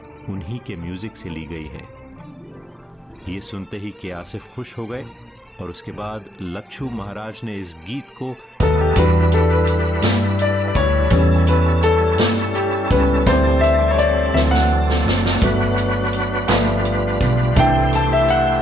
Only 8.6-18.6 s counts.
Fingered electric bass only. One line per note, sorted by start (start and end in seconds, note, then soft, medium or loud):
8.60 8.94 D#2 medium
8.96 10.00 E2 medium
10.02 10.71 G2 medium
10.75 11.09 D2 medium
11.11 12.18 E2 loud
12.18 12.86 G2 medium
12.91 13.24 C#2 medium
13.27 14.30 D2 medium
14.34 15.02 D2 medium
15.05 15.38 F#1 medium
15.41 16.45 G1 loud
16.49 17.17 G1 medium
17.21 17.54 B1 medium
17.56 18.61 C2 medium